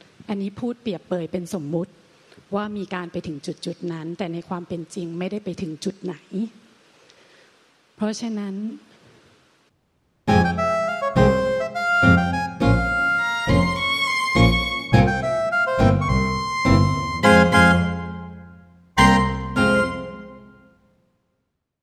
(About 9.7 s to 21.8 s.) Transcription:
10.27 F2 C3 F3 G#3 C4 G4 G#5
10.44 G5
10.58 E5
10.88 F5
11.02 C#5
11.16 C2 C3 F3 G#3 C4 G4 C5
11.60 E5
11.75 F5
12.02 F2 C3 F3 G#3 C4 G4
12.17 G5
12.33 G#5
12.60 A#1 F3 A#3 C#4 F4 F5
13.19 A#5
13.47 F1 F3 A#3 C#4 F4 C6
13.79 C#6
14.07 C6
14.35 A#1 F3 A#3 C#4 F4 C#6
14.93 C2 C3 F3 A#3 C4 F4 G#5
15.07 G5
15.23 E5
15.52 F5
15.67 C5
15.78 G1 C3 E3 A#3 C4 E4 G5
16.01 C#6
16.07 C2 C6
16.65 G1 C3 E3 A#3 C4 E4
16.95 D#2
17.23 F2 F3 G#3 C4 C5 F5 G#5 C6
17.52 F2 F3 G#3 C4 C5 F5 G#5 C6
18.97 C2 G3 A#3 C4 G5 A#5 C6
19.56 F2 C3 F3 G#3 C4 F4 C6 F6

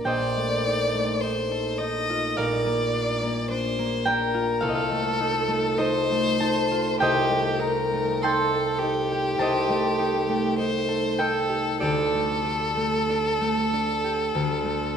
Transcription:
Already playing: A#3 D4 A#4 D5 F5 A#5
0.04 A#1 C5 D5 D#5 G5
0.37 A3
0.66 D#4
0.95 A3
1.20 D#4 C5
1.51 A4
1.78 D#4 D#5
2.10 F4
2.36 A#1 A#4 D5 F5
2.66 A#3
2.93 D4
3.23 A#3
3.50 D4 C5
3.79 A#3
4.05 D4 A#4 G5
4.34 F4
4.61 C2 A4 F5
4.69 D#5
4.75 F5
4.91 A3
5.20 D#4
5.48 A3
5.78 D#4 A4 C5 D#5
6.12 A3
6.40 D#4 A5
6.71 F4
7.00 C2 G4 C5 D#5 G5
7.31 A3
7.60 D#4 A#4
7.93 A3
8.22 D#4 A4 G5 A5 C6
8.55 A4
8.79 D#4 G4
9.12 G4
9.38 C2 C5 D#5 A5
9.70 A3
9.99 D#4
10.29 A3
10.59 D#4 C5
10.89 A4
11.19 D#4 A4 G5
11.49 G4
11.80 D2 G4 A4 D5
12.14 A3
12.45 D4
12.77 A3
13.09 D4
13.41 A3
13.73 D4
14.04 G4
14.35 D2
14.65 A3

